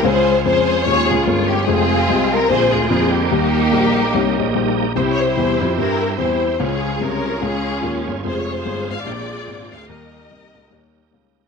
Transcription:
0.03 grand piano C#2, tine electric piano C#3 G#3 C#4 F4 G#4 C#5, tonewheel organ G#3 C#4 F4, string section C5
0.07 string section F4 G#4
0.45 grand piano F2, tine electric piano G#3 C#4 F4 G#4 C#5, string section F4 G#4 C5
0.85 grand piano D#2, tine electric piano G#3 C#4 F4 G#4 C#5, string section F4 G#4 C#5
1.09 grand piano C#2, string section G#4
1.26 grand piano G1, tine electric piano G#3 C#4 F4 G#4 A#4, string section F4
1.49 string section G4
1.67 grand piano F1, tine electric piano G#3 C4 F4 G#4 C5, tonewheel organ G#3 C4 F4, string section C4 F4 G#4
2.08 grand piano C2, tine electric piano G#3 C4 F4 G#4 D#5
2.32 string section A#4
2.49 grand piano A#1, tine electric piano A#2 A#3 C4 D4 G4 G#4, tonewheel organ D3 G#3 A#3 C4 F4, string section F4 G#4 C5
2.57 tonewheel organ G5
2.73 grand piano D2, string section G#4
2.90 grand piano F2, tine electric piano A#3 C4 D4 G4 G#4, string section G#4
3.14 string section A#3 D#4 G4
3.31 grand piano D#2, tine electric piano D#3 G3 A#3 D#4 G4 A#4, tonewheel organ A#3 D#4 G4
3.72 grand piano A#1, tine electric piano G3 A#3 D#4 G4 A#4
4.14 grand piano C2, tine electric piano G3 A#3 D#4 G4 C#5
4.39 grand piano A#1, tine electric piano D#5
4.55 grand piano A#1, tine electric piano G3 A#3 D#4 G4 C5 G5
4.80 tine electric piano A#5
4.95 grand piano C2, tine electric piano C3 G3 C4 E4 G4 C5, tonewheel organ C4 E4 G4, string section E4 G4 C5
5.12 string section C#5
5.24 string section E4 G4 C5
5.36 grand piano E2, tine electric piano G3 C4 E4 G4 C5
5.61 grand piano F2
5.78 grand piano G2, tine electric piano G3 C4 E4 G4 C5, string section E4 G4 A#4
6.18 grand piano E2, tine electric piano G3 C4 E4 G4 C5, string section E4 G4 C5
6.59 grand piano C#2, tine electric piano C#3 G#3 C#4 F4 G#4 C#5, string section C#4 F4 G#4, tonewheel organ C#4 F4 G4
6.65 tonewheel organ G#4
6.99 grand piano C2, tine electric piano G#3 C#4 F4 G#4 C5, string section C#4 F4 A#4
7.41 grand piano C#2, tine electric piano G#3 C#4 F4 G#4 C#5, string section C#4 F4 G#4
7.82 grand piano D#2, tine electric piano G#3 C#4 F4 G#4 A#4
8.07 grand piano G1
8.23 grand piano F1, tine electric piano G#3 C4 F4 G#4 C5, tonewheel organ C4 F4 G#4, string section F4 G#4 C5
8.40 string section C#5
8.53 string section F4 G#4 C5
8.65 grand piano G1, tine electric piano G#3 C4 F4 G#4 C5
8.90 grand piano G#1, string section F5
9.05 grand piano A#1, tine electric piano A#2 A#3 C4 D4 G4 G#4, tonewheel organ G#3 C4 D4 A#4 G5, string section F4 G#4 D5
9.48 grand piano G#1, tine electric piano A#3 C4 D4 G4 G#4
9.72 grand piano D2, string section F5
9.87 grand piano D#2, tine electric piano D#3 G3 A#3 D#4 G4 A#4, tonewheel organ D#4 G4 A#4, string section G4 A#4
9.91 string section D#5
10.30 grand piano C2, tine electric piano G3 A#3 D#4 G4 A#4
10.54 grand piano C#2
10.71 grand piano D#2, tine electric piano G3 A#3 D#4 G4 C#5
11.11 grand piano C#2, tine electric piano G3 A#3 D#4 G4 C#5

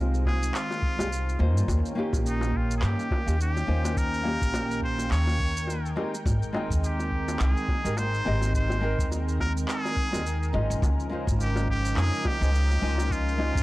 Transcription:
Already playing: upright bass C2, analog synth pad D#3 G#3 C4 F4, nylon-string guitar G#3 C4 D#4 F4 G4
0.14 shaker
0.25 muted trumpet G#4, kick, high bongo
0.43 shaker
0.54 muted trumpet F4, clap, shaker
0.71 high bongo, shaker
0.82 kick
0.98 upright bass C2, nylon-string guitar G#3 C4 D#4 F4 G4, high bongo, shaker
1.13 shaker
1.29 shaker
1.39 upright bass D#2, nylon-string guitar A#3 C#4 D#4 F4 C5, analog synth pad A#3 C#4 G5, high bongo
1.56 upright bass G2, shaker
1.68 upright bass D#2, kick, high bongo, shaker
1.86 shaker
1.95 nylon-string guitar A#3 C#4 D#4 F4 G4
2.13 upright bass A#1, kick, high bongo, shaker
2.26 muted trumpet D#4, shaker
2.41 high bongo, shaker
2.54 muted trumpet F4, kick
2.71 shaker
2.78 muted trumpet G#4
2.82 upright bass G2, muted trumpet G4, clap, high bongo, shaker
2.99 shaker
3.11 kick, high bongo
3.26 upright bass D#2, nylon-string guitar A#3 C#4 D#4 F4 G4, shaker
3.41 muted trumpet G4, shaker
3.57 high bongo, shaker
3.67 upright bass D#2, nylon-string guitar A#3 C#4 D#4 F4 C5, analog synth pad A#4
3.85 high bongo, shaker
3.96 muted trumpet A#4, kick, shaker
4.14 shaker
4.23 nylon-string guitar A#3 C#4 D#4 F4 G4, high bongo
4.41 upright bass A#1, kick, shaker
4.54 high bongo, shaker
4.71 shaker
4.82 muted trumpet C5, kick
4.98 high bongo, shaker
5.11 upright bass D#2, muted trumpet C#5, clap, shaker
5.27 high bongo, shaker
5.39 kick
5.57 shaker
5.67 high bongo, shaker
5.86 shaker
5.96 analog synth pad D#3 G#3, nylon-string guitar G#3 C4 D#4 G4 A#4, high bongo
6.14 shaker
6.25 upright bass G#1, kick, high bongo, shaker
6.42 shaker
6.53 nylon-string guitar G#3 C4 D#4 A#4 G5, high bongo
6.70 upright bass D#2, kick, shaker
6.84 muted trumpet G4, shaker
6.99 high bongo, shaker
7.11 kick
7.28 high bongo, shaker
7.39 upright bass C2, muted trumpet G#4, clap, shaker
7.57 shaker
7.68 kick, high bongo
7.84 upright bass G#1, nylon-string guitar G#3 C4 D#4 G4 A#4, shaker
7.97 muted trumpet C5, high bongo, shaker
8.14 shaker
8.25 upright bass G#1, nylon-string guitar G#3 C4 D#4 G4 D#5
8.42 high bongo, shaker
8.54 muted trumpet C5, kick, shaker
8.70 high bongo, shaker
8.80 nylon-string guitar G#3 C4 D#4 A#4 G5
8.99 upright bass D#2, kick, shaker
9.12 high bongo, shaker
9.29 shaker
9.39 muted trumpet A#4, kick, high bongo
9.57 shaker
9.68 muted trumpet G#4, clap, shaker
9.85 high bongo, shaker
9.97 kick
10.12 upright bass D#2, nylon-string guitar G#3 C4 D#4 G4 A#4, high bongo, shaker
10.26 shaker
10.43 shaker
10.53 upright bass G#1, nylon-string guitar G#3 C#4 D#4 F4 D#5, high bongo
10.70 upright bass C2, shaker
10.82 upright bass C#2, analog synth pad C#3 F3 D#4, kick, high bongo, shaker
11.00 shaker
11.09 nylon-string guitar G#3 C#4 D#4 F4 C5
11.27 upright bass G#1, kick, high bongo, shaker
11.40 muted trumpet G4, shaker
11.56 high bongo, shaker
11.68 muted trumpet G4, kick
11.85 shaker
11.96 upright bass F2, muted trumpet G#4, clap, high bongo, shaker
12.14 shaker
12.25 muted trumpet G4, kick, high bongo
12.41 upright bass C#2, nylon-string guitar G#3 C#4 D#4 F4 C5, shaker
12.55 shaker
12.70 high bongo, shaker
12.81 upright bass C#2, nylon-string guitar G#3 C#4 D#4 F4 D#5
12.98 high bongo, shaker
13.10 muted trumpet F4, kick, shaker
13.29 shaker
13.37 nylon-string guitar G#3 C#4 D#4 F4 C5, high bongo
13.55 upright bass G#1, kick, shaker

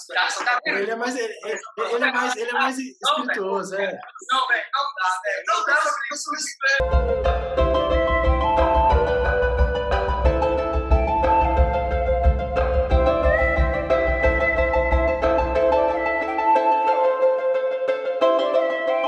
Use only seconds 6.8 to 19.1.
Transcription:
Already playing: charango C5 F5, quena C5
6.91 charango A4 C5 F5, bombo low
7.08 charango C5 F5
7.24 charango A4 C5 F5, bombo rim, bombo low
7.41 charango C5 F5
7.57 charango E4 G4 C5 E5 C6, quena C5, bombo low
7.74 charango E4 G4 C5 E5 C6, quena D5
7.90 charango E4 C5 E5 C6, quena E5, bombo low
8.07 charango E4 E5 C6, bombo low
8.23 charango E4 C5 E5 C6, quena G5, bombo low
8.41 charango E4 E5 C6, quena A5
8.56 charango E4 G4 C5 E5 C6, quena B5, bombo rim, bombo low
8.64 quena A5
8.74 charango E4 E5 C6, bombo low
8.89 charango G4 B4 D5 G5 B5, quena B4, bombo low
9.07 charango G4 B4 D5 G5 B5
9.24 charango B4 D5 G5 B5, bombo rim, bombo low
9.42 charango B4 D5 B5, bombo low
9.57 charango B4 D5 G5 B5, bombo low
9.75 charango B4 D5 B5
9.91 charango G4 B4 D5 G5 B5, bombo rim, bombo low
10.07 charango B4 D5 B5, bombo low
10.24 charango E4 A4 C5 E5 A5, bombo low
10.42 charango E4 A4 C5 E5 A5
10.57 charango E4 A4 E5 A5
10.73 charango E4 A4 A5, bombo low
10.90 charango E4 A4 E5 A5, quena G5, bombo low
11.07 charango E4 A4 A5, quena A5
11.23 charango E4 A4 C5 E5 A5, quena A5, bombo rim, bombo low
11.41 charango E4 A4 A5, quena F5, bombo low
11.56 charango A4 C5 F5, bombo low
11.73 charango A4 C5 F5
11.91 charango A4 C5 F5, bombo low
12.06 charango C5 F5, bombo low
12.23 charango A4 C5 F5, bombo low
12.39 charango C5 F5
12.56 charango A4 C5 F5, bombo rim, bombo low
12.73 charango C5 F5, bombo low
12.90 charango E4 G4 C5 E5 G5, quena C5, bombo low
13.06 charango E4 G4 C5 E5 G5, quena D5
13.23 charango E4 C5 E5 G5, quena E5, bombo low
13.39 charango E4 C5 G5, bombo low
13.56 charango E4 C5 E5 G5, quena C5, bombo low
13.74 charango E4 C5 G5, quena D5
13.90 charango E4 G4 C5 E5 G5, quena E5, bombo rim
14.07 charango E4 C5 G5, bombo low
14.23 charango E4 A4 C5 E5 A5, bombo low
14.40 charango E4 A4 C5 E5 A5
14.56 charango E4 C5 E5 A5, bombo low
14.73 charango E4 C5 A5, bombo low
14.91 charango E4 C5 E5 A5, bombo low
15.07 charango E4 C5 A5
15.22 charango E4 A4 C5 E5 A5, bombo rim, bombo low
15.38 charango E4 C5 A5, bombo low
15.55 charango E4 A4 C5 E5 A5, quena C5
15.72 charango E4 A4 C5 E5 A5, quena D5
15.88 charango E4 A4 E5 A5
15.92 quena F5
15.97 quena E5
16.06 charango E4 A4 A5
16.21 charango E4 A4 E5 A5
16.27 quena G5
16.38 charango E4 A4 A5
16.44 quena A5
16.55 charango E4 A4 C5 E5 A5
16.60 quena A5
16.71 charango E4 A4 A5
16.86 charango A4 C5 F5
16.92 quena C5 D5
17.04 charango A4 C5 F5
17.21 charango A4 C5 F5
17.38 charango C5 F5
17.54 charango A4 C5 F5
17.71 charango C5 F5
17.88 charango A4 C5 F5
18.05 charango C5 F5
18.21 charango E4 G4 C5 E5 C6, quena C5
18.39 charango E4 G4 C5 E5 C6, quena D5
18.54 charango E4 C5 E5 C6, quena F5
18.61 quena E5
18.70 charango E4 E5 C6
18.87 charango E4 C5 E5 C6, quena G5
19.03 charango E5 C6

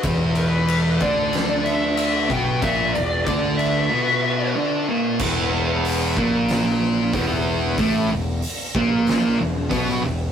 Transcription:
0.03 fingered electric bass E1, distorted electric guitar E2 E3, kick, ride
0.35 lead electric guitar B4, ride
0.68 ride
1.00 fingered electric bass D2, distorted electric guitar D3 D4, lead electric guitar D5, kick, ride
1.33 snare, ride
1.64 lead electric guitar E5, ride
1.97 lead electric guitar E5, ride
2.29 fingered electric bass B1, distorted electric guitar B2 B3, lead electric guitar G5, kick, ride
2.62 fingered electric bass A#1, distorted electric guitar A#2 A#3, lead electric guitar E5, kick, ride
2.93 fingered electric bass E1, distorted electric guitar E2, lead electric guitar D5, ride
3.25 fingered electric bass D2, distorted electric guitar D3 D4, lead electric guitar D5, kick, ride
3.57 lead electric guitar E5, ride
3.91 distorted electric guitar B2 B3
4.56 distorted electric guitar D3 D4
4.89 distorted electric guitar A#2 A#3
5.19 fingered electric bass E1, distorted electric guitar E2 E3, kick, crash
5.85 open hi-hat
6.17 fingered electric bass A#1, distorted electric guitar A#2 A#3, kick
6.48 snare, open hi-hat
7.13 fingered electric bass E1, distorted electric guitar E2 E3, kick, open hi-hat
7.78 fingered electric bass A1, distorted electric guitar A2 A3, kick, open hi-hat
8.11 fingered electric bass E1, distorted electric guitar E2
8.42 open hi-hat
8.75 fingered electric bass A#1, distorted electric guitar A#2 A#3, kick
9.07 snare, open hi-hat
9.39 fingered electric bass E1, distorted electric guitar E2
9.70 fingered electric bass B1, distorted electric guitar B2 B3, kick, open hi-hat
9.90 snare
10.03 fingered electric bass E1, distorted electric guitar E2

